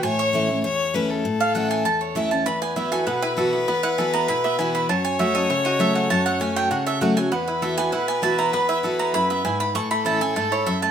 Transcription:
<<
  \new Staff \with { instrumentName = "Mandolin" } { \time 4/4 \key e \major \tempo 4 = 198 gis''8 cis''8 r2. | r8 f''8 fis''8 gis''8 a''8 cis''8 e''8 a''8 | b''8 gis''8 e''8 gis''8 fis''8 b'8 r4 | r8 fis''8 gis''8 ais''8 b''8 e''8 gis''8 b''8 |
a''8 gis''8 e''8 dis''8 cis''8 dis''8 e''8 fis''8 | a''8 fis''8 gis''8 g''8 fis''8 e''8 fis''8 gis''8 | fis''8 b'8 e''8 gis''8 fis''8 gis''8 a''8 ais''8 | b''8 e''8 r8 ais''8 b''8 e''8 gis''8 b''8 |
cis'''8 b''8 a''8 gis''8 a''8 cis''8 e''8 a''8 | }
  \new Staff \with { instrumentName = "Fiddle" } { \time 4/4 \key e \major cis''2 cis''4 b'8 a'8~ | a'2.~ a'8 r8 | b'1~ | b'1 |
cis''1~ | cis''2.~ cis''8 r8 | b'1~ | b'1 |
a'1 | }
  \new Staff \with { instrumentName = "Five-string banjo" } { \time 4/4 \key e \major r1 | r1 | e8 b8 e'8 a'8 b8 e'8 a'8 b8 | b8 e'8 a'8 b8 e'8 b8 e'8 e'8 |
fis4 fis'8 a'8 a8 fis'8 a'8 a8 | fis'8 a8 cis'8 a8 fis'8 a'8 fis'8 a8 | b8 e'8 a'8 b8 e'8 b8 e'8 e'8 | b8 e'8 a'8 b8 e'8 b8 e'8 e'8 |
e8 a8 e'8 a'8 a8 e'8 a'8 a8 | }
  \new Staff \with { instrumentName = "Steel-string acoustic guitar" } { \time 4/4 \key e \major << { r4 <e a cis' e'>8 <cis' e'>8 r4 <e a cis' e'>4 | r4 <e a cis' e'>4 r4 <e a cis' e'>8 <cis' e'>8 | r4 <e b e' fis'>8 <e' fis'>8 r4 <e b e' fis'>8 <e' fis'>8 | r4 <e b e' fis'>4 r4 <e b e' fis'>4 |
r4 <fis a cis' fis'>8 <cis' fis'>8 r4 <fis a cis' fis'>4 | r4 <fis a cis' fis'>4 r4 <fis a cis' fis'>8 <cis' fis'>8 | r4 <e b e' fis'>8 <e' fis'>8 r4 <e b e' fis'>4 | r4 <e b e' fis'>4 r2 |
r4 <e a cis' e'>8 <cis' e'>8 r2 | } \\ { a,2 e,2 | a,2 e,2 | e,2 b,2 | e,2 b,2 |
fis,2 cis2 | fis,2 cis2 | e,2 b,2 | e,2 fis,4 gis,4 |
a,2 gis,4 fis,4 | } >> }
>>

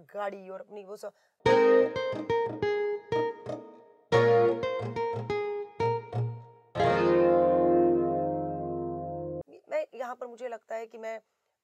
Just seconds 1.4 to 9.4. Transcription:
<<
  \new Staff \with { instrumentName = "Nylon-string guitar" } { \time 4/4 \key f \minor \tempo 4 = 90 bes'8 r16 c''16 r16 bes'16 r16 aes'8 r16 bes'16 r4 r16 | bes'8 r16 c''16 r16 bes'16 r16 aes'8 r16 bes'16 r4 r16 | aes'2. r4 | }
  \new Staff \with { instrumentName = "Twelve-string acoustic guitar" } { \clef bass \time 4/4 \key f \minor <aes c' ees' bes'>8 <aes ees'>8 <aes ees'>8 <aes ees'>8 r8 <aes ees'>8 <aes ees'>8 r8 | <bes, aes des' f' bes'>8 <bes, aes>8 <bes, aes>8 <bes, aes>8 r8 <bes, aes>8 <bes, aes>8 r8 | <f, ees f aes c' f'>1 | }
>>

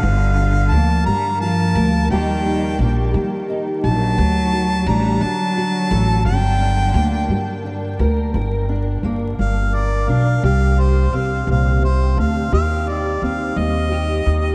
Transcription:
<<
  \new Staff \with { instrumentName = "Harmonica" } { \time 6/8 \key g \minor \tempo 4. = 58 f''4 a''8 bes''8 a''4 | g''4. r4 a''8~ | a''4 bes''8 a''4. | g''2 r4 |
r4. f''8 d''8 f''8 | f''8 c''8 f''8 f''8 c''8 f''8 | f''8 d''8 f''8 ees''4. | }
  \new Staff \with { instrumentName = "Steel-string acoustic guitar" } { \time 6/8 \key g \minor << { r8 f'8 bes4 f'8 bes'8 | <g bes ees' g'>8 ees'8 bes4 ees'4 | r8 fis'8 d'4 fis'8 a'8 | r8 d'8 bes4 d'8 bes'8 |
bes'8 d'8 bes4 bes'8 d'8 | g'4 c'2 | g'8 ees'8 c'4 g'8 ees'8 | } \\ { g,4 r8 g4 r8 | ees4 r8 g4 r8 | d4 r8 fis4 r8 | g,4 r8 g4 r8 |
g,4 r8 g4 r8 | c4 r8 bes,8 c8 d8 | ees4 r8 g4 r8 | } >> }
  \new Staff \with { instrumentName = "Cello" } { \clef bass \time 6/8 \key g \minor d4 f8 g8 f4 | ees4. r4 fis8~ | fis4 g8 fis4. | d2 r4 |
r2. | r2. | r2. | }
  \new Staff \with { instrumentName = "Upright bass" } { \clef bass \time 6/8 \key g \minor g,,4 d,8 g,4 d,8 | ees,4 bes,,8 ees4 bes,,8 | d,4 a,,8 d4 a,,8 | g,,4 d,8 g,4 d,8 |
g,,4 g,,8 g,,4 b,,8 | c,4 c,8 c,4 d,8 | ees,4 ees,8 ees,4 ees,8 | }
>>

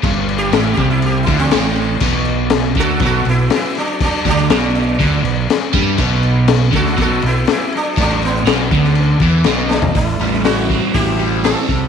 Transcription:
<<
  \new Staff \with { instrumentName = "Sitar" } { \time 4/4 \key a \dorian \tempo 4 = 121 \tuplet 3/2 { r4 g'8 e'8 g'8 e'8 g'8 e'8 c'8~ } c'4 | r4. a'8 a'8 e'8 e'8 d'8 | d'8 d'2. r8 | r4. a'8 a'8 e'8 e'8 d'8 |
d'8 b2. d'8 | e'4 fis'4 g'4 a'4 | }
  \new Staff \with { instrumentName = "Sitar" } { \time 4/4 \key a \dorian r2 \tuplet 3/2 { r4 e8~ } e4~ | e8 r4 fis'8 fis'8 b8 b8 fis8 | fis8 fis2. r8 | r4. fis'8 fis'8 b8 b8 fis8 |
fis8 r2. r8 | r1 | }
  \new Staff \with { instrumentName = "Overdriven electric guitar" } { \clef bass \time 4/4 \key a \dorian g,4 a,8 c4 d8 a,4 | b,4. d8 b,8 b,8 r4 | r8 d8 b,4 d8 b,8 r8 g8 | b,4. d8 b,8 b,8 r4 |
a,4 b,8 d4 e8 b,4 | a,8 g8 e'8 c'8 e'8 g8 c'8 c8 | }
  \new Staff \with { instrumentName = "Fingered electric bass" } { \clef bass \time 4/4 \key a \dorian g,,4 a,,8 c,4 d,8 a,,4 | b,,4. d,8 b,,8 b,,8 r4 | r8 d,8 b,,4 d,8 b,,8 r8 g,8 | b,,4. d,8 b,,8 b,,8 r4 |
a,,4 b,,8 d,4 e,8 b,,4 | a,,8 a,,4. a,,4. c,8 | }
  \new DrumStaff \with { instrumentName = "Drums" } \drummode { \time 4/4 <cymc bd>8 cymc8 <cymc sn>8 <cymc bd>8 cymc8 <cymc bd>8 <cymc sn>8 cymc8 | <cymc bd>8 cymc8 <cymc sn>8 <cymc bd>8 <cymc bd>8 cymc8 <cymc sn>8 <cymc sn>8 | <cymc bd>8 <cymc bd>8 <cymc sn>8 cymc8 <cymc bd>8 cymc8 <cymc sn>8 <cymc bd>8 | <cymc bd>8 cymc8 <cymc sn>8 <cymc bd>16 sn16 <cymc bd>8 cymc8 <cymc sn>8 cymc8 |
<cymc bd>8 cymc8 <cymc sn>8 <cymc bd>16 sn16 cymc8 <cymc bd>8 <cymc sn>8 sn16 tomfh16 | <hho bd>8. sn16 <hho sn>8 bd8 <hho bd>4 <hho sn>8 <bd sn>8 | }
>>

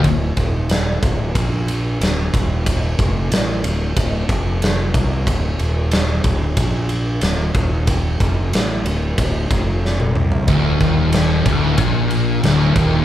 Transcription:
<<
  \new Staff \with { instrumentName = "Distorted electric guitar" } { \clef bass \time 4/4 \key c \mixolydian \tempo 4 = 92 r1 | r1 | r1 | r1 |
d,8 ees,4 d,8 bes,4 d,8 ees,8 | }
  \new Staff \with { instrumentName = "Distorted electric guitar" } { \clef bass \time 4/4 \key c \mixolydian r1 | r1 | r1 | r1 |
d,8 ees,4 d,8 bes,4 d,8 ees,8 | }
  \new Staff \with { instrumentName = "Fingered electric bass" } { \clef bass \time 4/4 \key c \mixolydian d,,8 ees,,4 d,,8 bes,,4 d,,8 ees,,8~ | ees,,8 f,,8 a,,8 d,,8 d,,8 f,,4 c,8 | d,,8 ees,,4 d,,8 bes,,4 d,,8 ees,,8~ | ees,,8 f,,8 a,,8 d,,8 d,,8 f,,4 c,8 |
d,,8 ees,,4 d,,8 bes,,4 d,,8 ees,,8 | }
  \new DrumStaff \with { instrumentName = "Drums" } \drummode { \time 4/4 <bd cymr>8 <bd cymr>8 <cymr sn>8 <bd cymr>8 <bd cymr>8 cymr8 <cymr sn>8 <bd cymr>8 | <bd cymr>8 <bd cymr>8 <cymr sn>8 cymr8 <bd cymr>8 <bd cymr>8 <cymr sn>8 <bd cymr>8 | <bd cymr>8 cymr8 <cymr sn>8 <bd cymr>8 <bd cymr>8 cymr8 <cymr sn>8 <bd cymr>8 | <bd cymr>8 <bd cymr>8 <cymr sn>8 cymr8 <bd cymr>8 <bd cymr>8 sn16 tommh16 toml16 tomfh16 |
<bd cymr>8 <bd cymr>8 <cymr sn>8 <bd cymr>8 <bd cymr>8 cymr8 <cymr sn>8 <bd cymr>8 | }
>>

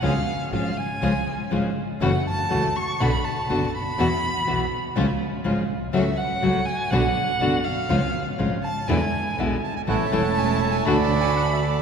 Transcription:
<<
  \new Staff \with { instrumentName = "Violin" } { \time 4/4 \key cis \phrygian \tempo 4 = 122 eis''4 eis''8 gis''4. r4 | fis''8 a''4 cis'''8 b''8 a''4 b''8~ | b''2~ b''8 r4. | e''8 fis''4 gis''8 fis''4. eis''8~ |
eis''4 r8 a''8 gis''4. r8 | \key a \major a''2 b''2 | }
  \new Staff \with { instrumentName = "Bandoneon" } { \time 4/4 \key cis \phrygian << { r1 | r1 | r1 | r1 |
r2. r8 a''16 gis''16 | \key a \major \tuplet 3/2 { fis''8 e''8 fis''8 gis''8 a''8 gis''8 fis''8 a''8 gis''8 fis''8 e''8 d''8 } | } \\ { r1 | r1 | r1 | r1 |
r1 | <a' cis''>2 <a' d''>2 | } >> }
  \new Staff \with { instrumentName = "String section" } { \time 4/4 \key cis \phrygian <cis' eis' gis'>8 r8 <cis' eis' gis'>8 r8 <cis' eis' gis'>8 r8 <cis' eis' gis'>8 r8 | <a e' fis'>8 r8 <a e' fis'>8 r8 <b d' fis'>8 r8 <b d' fis'>8 r8 | <b e' fis'>8 r8 <b e' fis'>8 r8 <gis cis' eis'>8 r8 <gis cis' eis'>8 r8 | <a cis' fis'>8 r8 <a cis' fis'>8 r8 <b d' fis'>8 r8 <b d' fis'>8 r8 |
<gis cis' eis'>8 r8 <gis cis' eis'>8 r8 <gis d' e'>8 r8 <gis d' e'>8 r8 | \key a \major <a cis' e'>8 <a cis' e'>4. <a d' fis'>2 | }
  \new Staff \with { instrumentName = "Nylon-string guitar" } { \time 4/4 \key cis \phrygian <cis eis gis cis' eis'>8 r8 <cis eis gis cis' eis'>8 r8 <cis eis gis cis' eis'>8 r8 <cis eis gis cis' eis'>8 r8 | <cis e a cis' fis'>8 r8 <cis e a cis' fis'>8 r8 <b, d b d' fis'>8 r8 <b, d b d' fis'>8 r8 | <b, e b e' fis'>8 r8 <b, e b e' fis'>8 r8 <cis eis gis cis' eis'>8 r8 <cis eis gis cis' eis'>8 r8 | <cis fis a cis' fis'>8 r8 <cis fis a cis' fis'>8 r8 <b, d b d' fis'>8 r8 <b, d b d' fis'>8 r8 |
<cis eis gis cis' eis'>8 r8 <cis eis gis cis' eis'>8 r8 <b, d gis b e'>8 r8 <b, d gis b e'>8 r8 | \key a \major <e a cis' e'>8 <e a cis' e'>8 r4 <d a d' fis'>8 r4. | }
  \new Staff \with { instrumentName = "Double bass" } { \clef bass \time 4/4 \key cis \phrygian cis,8 r8 gis,,8 r8 cis,8 r8 gis,,8 r8 | fis,,8 r8 cis,8 r8 b,,8 r8 fis,,8 r8 | e,8 r8 b,,8 r8 cis,8 r8 gis,,8 b,,8 | cis,8 r8 cis,8 r8 b,,8 r8 fis,,8 r8 |
cis,8 r8 gis,,8 r8 e,8 r8 b,,8 r8 | \key a \major a,,8 e,,4. d,2 | }
>>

